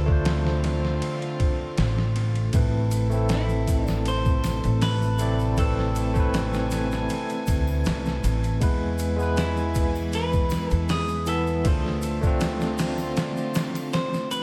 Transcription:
0.00 0.99 D2 loud
0.00 2.51 D3 medium
0.00 0.06 A3 medium
0.00 5.54 A3 medium
0.00 2.51 C4 medium
0.00 0.08 D4 medium
0.00 0.10 F4 medium
0.00 2.51 F4 medium
0.00 2.12 A4 medium
0.00 0.12 C5 medium
0.06 2.49 A3 medium
0.06 2.49 D4 medium
0.06 2.50 F4 medium
0.06 kick medium
0.12 2.52 C5 loud
0.25 snare loud
0.25 ride medium
0.47 snare medium
0.64 snare soft
0.64 ride medium
0.85 snare soft
1.02 ride medium
1.22 ride soft
1.40 kick loud
1.40 ride medium
1.78 2.50 A1 medium
1.78 snare loud
1.78 ride medium
1.99 snare soft
2.16 ride medium
2.36 ride soft
2.53 4.60 A1 medium
2.53 8.58 C3 medium
2.53 3.07 A3 medium
2.53 3.07 C4 medium
2.53 3.08 E4 medium
2.53 8.58 A4 medium
2.53 3.08 B4 medium
2.53 kick loud
2.53 ride medium
2.53 shaker medium
2.91 ride medium
2.91 shaker loud
3.10 5.14 A3 medium
3.10 5.15 C4 medium
3.10 shaker soft
3.14 5.16 E4 medium
3.14 5.17 A4 medium
3.29 snare loud
3.29 ride medium
3.29 shaker medium
3.33 3.85 E4 medium
3.49 shaker soft
3.68 kick medium
3.68 ride medium
3.68 shaker medium
3.85 4.03 D4 medium
3.85 snare medium
3.85 triangle medium
3.85 shaker soft
4.05 4.79 C5 loud
4.05 ride medium
4.05 shaker medium
4.25 kick loud
4.25 shaker soft
4.44 snare medium
4.44 ride medium
4.44 triangle medium
4.44 shaker medium
4.64 7.06 A1 medium
4.64 ride soft
4.64 shaker soft
4.81 5.58 B4 loud
4.81 snare loud
4.81 open hi-hat medium
4.81 shaker medium
5.02 shaker soft
5.19 5.52 A3 loud
5.19 5.52 C4 medium
5.19 5.53 E4 medium
5.19 5.53 D5 loud
5.19 ride medium
5.19 shaker medium
5.39 shaker soft
5.57 6.11 A3 medium
5.57 6.11 C4 medium
5.57 6.12 E4 medium
5.57 8.20 A4 medium
5.57 6.12 B4 medium
5.57 8.59 G#5 medium
5.57 kick loud
5.57 ride medium
5.57 shaker medium
5.79 snare soft
5.96 ride medium
5.96 shaker medium
6.14 8.56 A3 loud
6.14 8.57 C4 medium
6.14 kick medium
6.14 shaker soft
6.18 8.58 E4 medium
6.18 8.59 B4 loud
6.34 snare loud
6.34 ride medium
6.34 shaker soft
6.53 snare medium
6.53 shaker soft
6.71 snare soft
6.71 ride medium
6.71 shaker medium
6.92 snare soft
6.92 shaker soft
7.09 ride medium
7.09 shaker soft
7.29 ride soft
7.29 shaker soft
7.47 7.81 D2 medium
7.47 kick loud
7.47 ride medium
7.47 triangle medium
7.47 shaker medium
7.67 triangle medium
7.67 shaker soft
7.84 8.20 C2 medium
7.84 snare loud
7.84 ride medium
7.84 shaker soft
8.05 snare soft
8.05 shaker soft
8.24 8.57 A1 loud
8.24 ride medium
8.24 shaker medium
8.44 ride soft
8.44 shaker soft
8.60 10.68 E2 medium
8.60 11.62 E3 medium
8.60 9.14 G#3 medium
8.60 9.14 B3 medium
8.60 11.62 E4 medium
8.60 9.15 E4 medium
8.60 11.62 B4 medium
8.60 9.16 B4 medium
8.60 11.63 G#5 medium
8.60 kick loud
8.60 ride medium
8.60 shaker soft
8.98 ride medium
8.98 shaker medium
9.16 11.21 G#3 medium
9.16 11.23 B3 medium
9.16 shaker soft
9.21 11.24 E4 medium
9.21 11.25 B4 loud
9.37 10.10 E4 medium
9.37 snare loud
9.37 ride medium
9.37 shaker medium
9.57 shaker soft
9.75 kick loud
9.75 ride medium
9.75 shaker medium
9.95 triangle medium
9.95 shaker soft
10.13 10.72 B4 loud
10.13 ride medium
10.13 shaker medium
10.33 kick medium
10.33 shaker soft
10.50 snare medium
10.50 ride medium
10.50 triangle medium
10.50 shaker medium
10.70 11.65 E2 loud
10.70 10.90 A4 loud
10.70 ride soft
10.70 shaker soft
10.89 11.27 G#4 loud
10.89 snare loud
10.89 open hi-hat medium
10.89 shaker medium
11.08 shaker soft
11.26 11.59 E3 loud
11.26 11.60 B3 medium
11.26 11.60 E4 loud
11.26 13.89 A4 loud
11.26 11.61 E5 loud
11.26 ride medium
11.26 shaker medium
11.47 shaker soft
11.64 13.14 D2 medium
11.64 14.42 D3 medium
11.64 12.18 A3 medium
11.64 14.42 A3 medium
11.64 14.42 C4 medium
11.64 12.18 D4 medium
11.64 14.42 F4 loud
11.64 12.19 F4 medium
11.64 12.19 C5 medium
11.64 kick loud
11.64 ride medium
11.64 shaker soft
11.86 snare soft
12.02 ride medium
12.02 shaker medium
12.21 14.42 A3 loud
12.21 14.42 D4 medium
12.21 14.42 F4 medium
12.21 kick medium
12.21 shaker soft
12.27 14.42 C4 loud
12.40 snare loud
12.40 ride medium
12.40 shaker medium
12.61 snare medium
12.61 shaker soft
12.78 snare loud
12.78 open hi-hat medium
12.78 shaker medium
12.98 triangle medium
12.98 shaker soft
13.16 snare loud
13.16 ride medium
13.16 shaker medium
13.37 shaker soft
13.54 snare loud
13.54 ride medium
13.54 triangle medium
13.54 shaker medium
13.75 ride medium
13.75 triangle medium
13.75 shaker soft
13.93 14.31 C5 loud
13.93 snare loud
13.93 ride medium
13.93 shaker soft
14.14 snare soft
14.14 shaker soft
14.31 14.41 B4 loud
14.31 ride medium
14.31 shaker medium

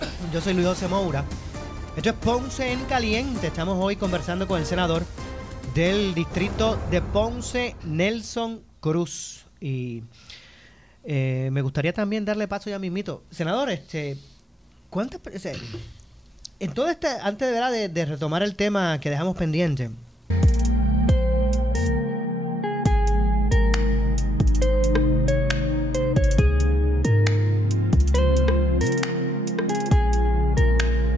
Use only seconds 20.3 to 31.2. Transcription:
20.30 20.41 F2 loud
20.30 22.82 C#3 medium
20.30 22.82 F3 medium
20.30 22.81 G#3 medium
20.30 22.81 A#3 medium
20.30 20.61 A#4 medium
20.30 22.82 G5 medium
20.43 21.06 A#1 loud
20.43 kick loud
20.43 closed hi-hat medium
20.48 closed hi-hat medium
20.54 closed hi-hat medium
20.59 closed hi-hat medium
20.65 closed hi-hat medium
21.09 21.77 A#1 loud
21.09 21.71 C5 loud
21.09 kick loud
21.09 closed hi-hat medium
21.53 closed hi-hat medium
21.75 21.88 F2 medium
21.75 22.59 A#4 medium
21.75 closed hi-hat medium
21.75 open hi-hat medium
21.86 21.97 A#1 loud
21.86 closed hi-hat soft
22.64 22.84 G#4 medium
22.85 23.49 G#1 loud
22.85 26.35 C3 medium
22.85 26.35 D#3 medium
22.85 24.60 G#3 medium
22.85 26.35 D#4 medium
22.85 23.48 G#4 loud
22.85 kick loud
22.85 closed hi-hat medium
23.07 closed hi-hat medium
23.51 24.36 G#1 loud
23.51 24.14 A#4 medium
23.51 closed hi-hat medium
23.74 finger snap loud
23.74 closed hi-hat medium
24.18 closed hi-hat medium
24.40 26.12 G#1 loud
24.40 kick medium
24.40 closed hi-hat soft
24.47 closed hi-hat medium
24.55 closed hi-hat medium
24.62 26.37 A#3 medium
24.62 25.24 C5 medium
24.62 closed hi-hat medium
24.84 closed hi-hat medium
24.95 cross-stick loud
25.28 25.90 C#5 medium
25.28 closed hi-hat medium
25.50 finger snap loud
25.50 closed hi-hat medium
25.94 26.15 C5 medium
25.94 closed hi-hat medium
26.16 26.38 G#1 loud
26.16 26.37 C#5 medium
26.16 kick medium
26.16 closed hi-hat soft
26.24 closed hi-hat medium
26.31 closed hi-hat medium
26.38 27.02 C#2 loud
26.38 31.17 C#3 medium
26.38 29.88 F3 medium
26.38 31.17 G#3 medium
26.38 29.88 C4 medium
26.38 29.88 F4 medium
26.38 27.01 G#4 loud
26.38 kick loud
26.38 closed hi-hat medium
26.60 closed hi-hat medium
27.04 27.89 G#2 loud
27.04 27.67 A#4 medium
27.04 closed hi-hat medium
27.26 finger snap loud
27.26 closed hi-hat medium
27.71 closed hi-hat medium
27.93 28.83 C#2 loud
27.93 kick medium
27.93 closed hi-hat soft
28.00 closed hi-hat medium
28.07 closed hi-hat medium
28.14 28.77 C5 loud
28.14 closed hi-hat medium
28.37 closed hi-hat medium
28.48 cross-stick loud
28.81 29.03 C#3 loud
28.81 29.65 A#4 medium
28.81 closed hi-hat medium
28.81 open hi-hat medium
28.87 closed hi-hat medium
28.92 closed hi-hat medium
28.98 closed hi-hat soft
29.03 finger snap loud
29.03 closed hi-hat medium
29.47 closed hi-hat medium
29.59 cross-stick medium
29.69 29.90 G#4 medium
29.69 closed hi-hat medium
29.75 closed hi-hat medium
29.80 closed hi-hat medium
29.86 closed hi-hat soft
29.91 30.55 A#1 loud
29.91 31.17 F3 medium
29.91 31.17 A#3 medium
29.91 31.17 F4 medium
29.91 30.54 G#4 loud
29.91 kick loud
29.91 closed hi-hat medium
30.13 closed hi-hat medium
30.57 31.17 A#1 loud
30.57 31.17 A#4 medium
30.57 closed hi-hat medium
30.79 finger snap loud
30.79 closed hi-hat medium

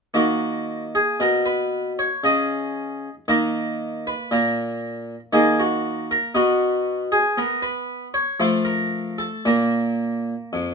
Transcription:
0.14 0.99 D#3 soft
0.14 3.25 A#3 soft
0.14 0.82 F#4 medium
0.95 1.20 G#4 medium
1.20 2.04 B2 soft
1.20 1.47 A#4 medium
1.46 1.91 B4 medium
1.99 2.25 C#5 medium
2.24 3.07 C#3 soft
2.24 3.13 D#5 medium
3.28 4.12 D#3 soft
3.28 5.31 A#3 soft
3.28 4.07 A#4 medium
4.07 4.33 B4 medium
4.31 5.14 A#2 soft
4.31 5.19 A#4 medium
5.33 6.15 D#3 soft
5.33 6.31 A#3 soft
5.33 5.60 G#4 medium
5.60 6.11 F#4 medium
6.11 6.36 A#4 medium
6.35 7.16 B2 medium
6.35 7.36 B3 soft
6.35 7.00 F#4 medium
7.12 7.37 G#4 medium
7.38 8.20 B3 soft
7.38 7.63 A#4 medium
7.62 8.06 B4 medium
8.14 8.40 C#5 medium
8.40 9.25 F3 soft
8.40 9.42 A3 soft
8.40 8.66 C5 medium
8.65 9.19 A#4 medium
9.18 9.46 A4 medium
9.45 10.32 A#2 soft
9.45 10.74 A#3 soft
9.45 10.74 A#4 medium
10.53 10.74 F2 soft

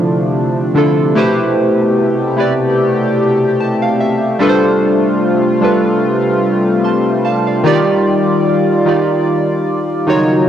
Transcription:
0.00 4.36 C3 medium
0.00 0.32 D3 medium
0.00 1.12 F3 medium
0.00 7.60 A3 medium
0.00 0.32 D4 medium
0.00 1.12 D4 medium
0.00 0.32 E4 medium
0.00 0.33 F4 medium
0.00 0.33 C5 medium
0.74 1.05 D3 medium
0.74 1.06 D4 medium
0.74 1.06 E4 medium
0.74 1.07 F4 medium
0.74 1.07 A4 medium
1.15 4.37 B2 medium
1.15 2.05 A3 loud
1.15 2.05 E4 medium
1.15 4.37 G4 medium
1.15 2.06 G4 loud
1.15 2.06 B4 medium
1.15 2.07 C5 loud
2.37 3.56 A3 medium
2.37 3.56 E4 medium
2.37 3.57 G4 medium
2.37 3.57 B4 medium
2.37 3.58 D5 medium
3.60 3.80 A5 medium
3.82 3.99 F5 medium
4.00 4.38 E5 medium
4.39 7.62 C3 medium
4.39 5.29 G3 loud
4.39 10.04 G3 medium
4.39 5.30 D4 loud
4.39 7.61 F4 medium
4.39 5.30 F4 medium
4.39 5.31 A4 loud
4.39 4.49 B4 medium
4.49 5.34 C5 loud
5.61 6.80 G3 medium
5.61 6.81 D4 medium
5.61 6.81 F4 medium
5.61 6.81 A4 medium
5.61 6.82 B4 medium
6.84 7.23 A5 soft
6.84 7.22 C6 medium
7.25 7.46 F5 medium
7.25 7.45 A5 medium
7.47 7.66 D5 medium
7.47 7.85 F5 medium
7.64 8.54 D#3 loud
7.64 10.05 D#3 medium
7.64 8.54 D#4 medium
7.64 10.05 F4 medium
7.64 8.54 F4 medium
7.64 8.55 G4 loud
7.64 10.05 D5 medium
7.64 8.55 D5 loud
8.85 10.05 D#3 medium
8.85 10.05 D#4 medium
8.85 10.05 F4 medium
8.85 10.06 G4 medium
8.85 10.06 D5 medium
10.07 10.49 C#3 medium
10.07 10.49 D#3 medium
10.07 10.49 F#3 medium
10.07 10.49 A#3 medium
10.07 10.49 D#4 medium
10.07 10.49 F4 medium
10.07 10.49 F#4 medium
10.07 10.49 C#5 medium

